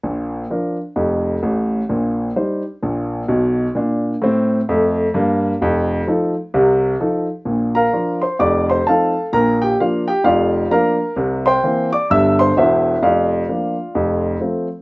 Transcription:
X:1
M:4/4
L:1/8
Q:"Swing" 1/4=129
K:Bb
V:1 name="Grand piano"
z8 | z8 | z8 | z8 |
z [Bfb]2 [cc'] [dd'] [cc'] [Afa]2 | [Bb] [Gg] [Ff] [Gg] [Fdf]2 [Bfb]2 | z [cgc']2 [dd'] [=e=e'] [cc'] [=Ece]2 | [Fdf]6 z2 |]
V:2 name="Grand piano" clef=bass
[B,,,B,,]2 [F,DB]2 [F,,,F,,]2 [A,,,A,,]2 | [B,,,B,,]2 [G,Ec]2 [B,,,B,,]2 [_C,,_C,]2 | [B,,D]2 [A,,C]2 [F,,A,]2 [G,,B,]2 | [F,,,F,,]2 [F,EA]2 [C,,C,]2 [F,EA]2 |
[B,,,B,,]2 [F,DF]2 [F,,,F,,]2 [F,CE]2 | [B,,,B,,]2 [F,B,D]2 [F,,,F,,]2 [F,B,D]2 | [C,,C,]2 [=E,B,C]2 [G,,,G,,]2 [=E,,,=E,,]2 | [F,,,F,,]2 [F,B,D]2 [F,,,F,,]2 [F,A,C]2 |]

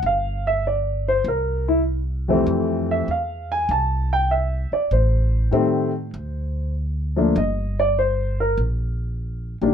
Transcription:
X:1
M:4/4
L:1/8
Q:"Swing" 1/4=98
K:Cmix
V:1 name="Grand piano"
f e d c B E z2 | z e f _a =a g e d | c6 z2 | _e d c B z4 |]
V:2 name="Grand piano"
z6 z [F,,E,G,A,C]- | [F,,E,G,A,C]2 z6 | z2 [_E,G,A,C] z4 [F,A,B,D] | z6 z [_E,G,B,D] |]
V:3 name="Upright bass" clef=bass
G,,,4 C,,4 | F,,2 E,,2 C,,3 z | A,,,2 A,,2 D,,4 | G,,,4 B,,,3 B,,, |]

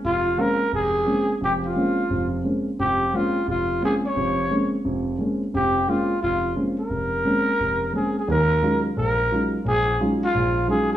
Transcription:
X:1
M:4/4
L:1/8
Q:"Swing" 1/4=175
K:Bbdor
V:1 name="Trumpet"
F2 B2 A4 | G F4 z3 | G2 F2 F2 A d- | d3 z4 z |
G2 F2 F2 z B- | B6 A A | [K:Ebm] B3 z B3 z | A2 z F3 A A |]
V:2 name="Grand piano"
F,,,2 [A,B,CD] z F,,,2 [A,B,CD] z | [F,,,F,,]2 [A,B,CD] z [F,,,F,,]2 [A,B,CD] z | [F,,,F,,]2 [A,B,CD] z F,,,2 [A,B,CD] z | [F,,,F,,]2 [A,B,CD] z [F,,,F,,]2 [A,B,CD] z |
[F,,,F,,]2 [A,B,CD] z F,,,2 [A,B,CD] z | F,,,2 [A,B,CD] z F,,,2 [A,B,CD] z | [K:Ebm] [E,,E,]2 [G,A,DEF] z B,,,2 [G,A,DEF] z | B,,,2 [G,A,DEF] z B,,,2 [G,A,DEF] z |]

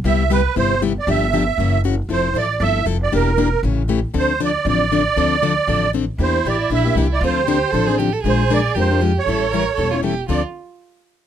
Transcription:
X:1
M:4/4
L:1/8
Q:"Swing" 1/4=234
K:Dm
V:1 name="Accordion"
e2 =B2 c2 z d | e6 z2 | c2 d2 e2 z d | B4 z4 |
c2 d2 d4- | d6 z2 | c2 d2 e2 z d | c6 z2 |
c2 d2 c2 z ^c- | ^c6 z2 | d z6 z |]
V:2 name="Violin"
z8 | z8 | z8 | z8 |
z8 | z8 | E8 | F2 G2 A ^G =G A |
_A4 G4 | A2 B2 A F G2 | F z6 z |]
V:3 name="Steel-string acoustic guitar"
[C,G,=B,EG] z [C,G,B,EG] z [C,G,B,EG] z [C,G,B,EG] z | [D,F,B,DG] z [D,F,B,DG] z [^C,E,^A,^C^F] z [C,E,A,CF] z | [F,CEA] z [F,CEA] z [F,CEA] z [F,CEA] z | [E,B,DG] z [E,B,DG] z [^C,E,A,^CG] z [C,E,A,CG] z |
[D,F,CDA] z [D,F,CDA] z [D,F,CDA] z [D,F,CDA] z | [D,F,CDA] z [D,F,CDA] z [D,F,CDA] z [D,F,CDA] z | [E,B,DG] z [E,B,DG] z [E,B,DG] [B,DG] [E,B,DG] z | [D,F,CDA] z [D,F,CDA] z [D,F,CDA] [CDA] [D,F,CDA] z |
[F,_A,DFB] z [F,A,DFB] z [F,A,DFB] [DFB] [F,A,DFB] z | [E,G,^CEA] z [E,G,CEA] z [E,G,CEA] [CEA] [E,G,CEA] z | [D,F,CDA] z6 z |]
V:4 name="Upright bass" clef=bass
C,,4 G,,,4 | G,,,4 ^F,,,4 | F,,,2 A,,,2 G,,,2 F,,,2 | E,,,4 A,,,4 |
D,,4 A,,,4 | D,,4 A,,,4 | E,,2 A,,,2 B,,,2 C,,2 | D,,4 A,,,4 |
B,,,4 F,,4 | A,,,4 E,,,4 | D,, z6 z |]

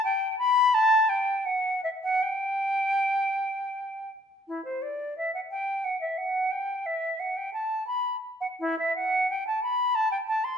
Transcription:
X:1
M:3/4
L:1/16
Q:1/4=86
K:G
V:1 name="Flute"
g2 b2 a2 g2 f2 e f | g8- g2 z2 | [K:Em] E c d2 e f g2 f e f2 | g2 e2 f g a2 b3 f |
E e f2 g a b2 a g a c' |]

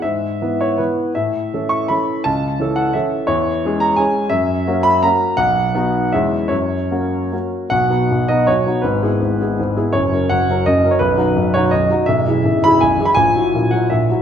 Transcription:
X:1
M:3/4
L:1/16
Q:1/4=166
K:Alyd
V:1 name="Grand piano"
e6 c2 B4 | e6 c'2 b4 | a6 f2 e4 | [K:B] c6 a2 g4 |
e6 b2 a4 | f8 e4 | c8 z4 | f6 d2 c4 |
B8- B2 z2 | c4 f4 d3 c | B6 c2 d4 | e6 b2 g3 b |
g6 f2 e4 |]
V:2 name="Grand piano"
G,,4 [E,B,B]4 [E,B,]4 | A,,4 [E,CA]4 [E,CA]4 | C,,4 [E,CA]4 [E,CA]4 | [K:B] E,,4 [G,CG]4 [G,CG]4 |
F,,4 [A,CF]4 [A,CF]4 | B,,,4 [B,DF]4 [E,,G,CG]4 | F,,4 [A,CF]4 [A,CF]4 | [B,,,B,,]2 [B,DF]2 [B,,,B,,]2 [B,DF]2 [B,,,B,,]2 [B,DF]2 |
[G,,,G,,]2 [B,EG]2 [G,,,G,,]2 [B,EG]2 [G,,,G,,]2 [B,EG]2 | [F,,,F,,]2 [F,CA]2 [F,,,F,,]2 [F,CA]2 [F,,,F,,]2 [F,CA]2 | [B,,,,B,,,]2 [F,DF]2 [B,,,,B,,,]2 [F,DF]2 [B,,,,B,,,]2 [F,DF]2 | [B,,,,B,,,]2 [E,EG]2 [B,,,,B,,,]2 [E,EG]2 [B,,,,B,,,]2 [E,EG]2 |
[A,,,A,,]2 [F,EF]2 [A,,,A,,]2 [F,EF]2 [A,,,A,,]2 [F,EF]2 |]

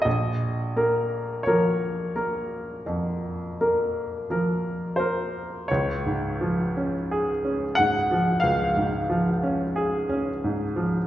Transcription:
X:1
M:4/4
L:1/16
Q:1/4=43
K:Bbm
V:1 name="Grand piano"
e4 d8- d2 c2 | [K:Db] d6 g2 f8 |]
V:2 name="Grand piano"
B,,,2 [B,B]2 [F,B,B]2 [B,B]2 F,,2 [B,B]2 [F,B,B]2 [B,B]2 | [K:Db] D,, A,, F, D A D A,, F, D,, A,, F, D A D A,, F, |]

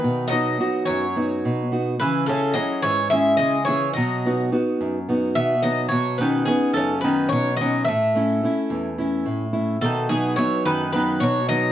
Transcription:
X:1
M:7/8
L:1/8
Q:1/4=107
K:Bmix
V:1 name="Bouzouki"
B d2 c3 z | B A d c e d c | d2 z3 e d | c B G A B c d |
e4 z3 | A G c B B c d |]
V:2 name="Nylon-string guitar"
B,, [B,DF] [B,DF] F,, [B,DF] B,, [B,DF] | C, [CEG] [CEG] G,, [CEG] C, [CEG] | B,, [B,DF] [B,DF] F,, [B,DF] B,, [B,DF] | B,, [B,CD] [B,CD] F,, [B,CD] B,, [B,CD] |
A,, [A,CE] [A,CE] E,, [A,CE] A,, [A,CE] | B,, [F,B,D] [F,B,D] F,, [F,B,D] B,, [F,B,D] |]
V:3 name="Bouzouki" clef=bass
D, F,2 F,3 z | E, C, F, E, G, G, E, | F,2 z3 B, F, | F, D, B, C, D, F, F, |
A,4 z3 | D, B, E, D, D, F, F, |]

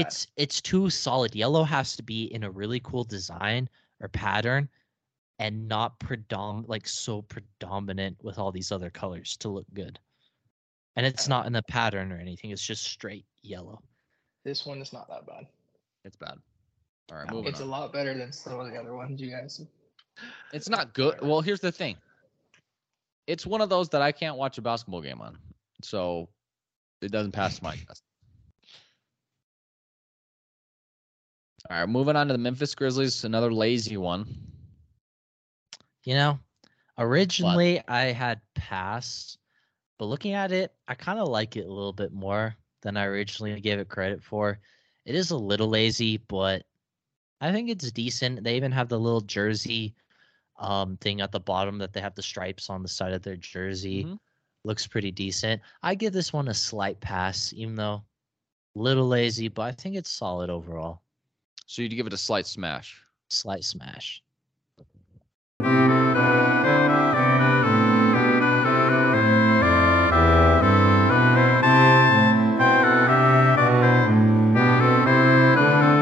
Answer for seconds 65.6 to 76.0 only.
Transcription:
X:1
M:3/4
L:1/8
Q:1/4=121
K:C
V:1 name="Oboe"
G A B2 c e | d B A2 G B | A B c2 d2 | e2 A2 B c |
[K:Dmix] a3 z g f | e2 d c z2 | G A c2 B A |]
V:2 name="Oboe"
C C D2 E G | G D C2 B, D | C D E2 F2 | G2 C2 D E |
[K:Dmix] c3 z c A | G2 F E z2 | B, C E2 D C |]
V:3 name="Pipe organ"
[CE]6 | [B,D]6 | [CE]6 | [CE]6 |
[K:Dmix] [CE]6 | D6 | D2 [CE]2 [A,D]2 |]
V:4 name="Pipe organ" clef=bass
C,2 B,,2 D,2 | C,2 A,,2 B,,2 | C,2 A,,2 F,,2 | E,,2 G,,2 B,,2 |
[K:Dmix] C,2 A,,2 B,,2 | C,2 B,,2 A,,2 | B,,2 C,2 D,2 |]
V:5 name="Cello" clef=bass
C,2 B,,2 D,2 | C,2 A,,2 B,,2 | C,2 A,,2 F,,2 | E,,2 G,,2 B,,2 |
[K:Dmix] C,2 A,,2 B,,2 | C,2 B,,2 A,,2 | B,,2 C,2 D,2 |]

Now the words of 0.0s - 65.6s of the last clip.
It's it's too solid. Yellow has to be in a really cool design or pattern, and not predom like so predominant with all these other colors to look good. And it's not in the pattern or anything. It's just straight yellow. this one is not that bad. It's bad. All right, No, moving It's a lot better than some of the other ones you guys. It's not good. Well, here's the thing. It's one of those that I can't watch a basketball game on, so it doesn't pass my test. All right, moving on to the Memphis Grizzlies, another lazy one. You know, originally I had passed, but looking at it, I kind of like it a little bit more than I originally gave it credit for. It is a little lazy, but I think it's decent. They even have the little jersey um thing at the bottom that they have the stripes on the side of their jersey. Mhm. Looks pretty decent. I give this one a slight pass, even though a little lazy, but I think it's solid overall. So you'd give it a slight smash. Slight smash.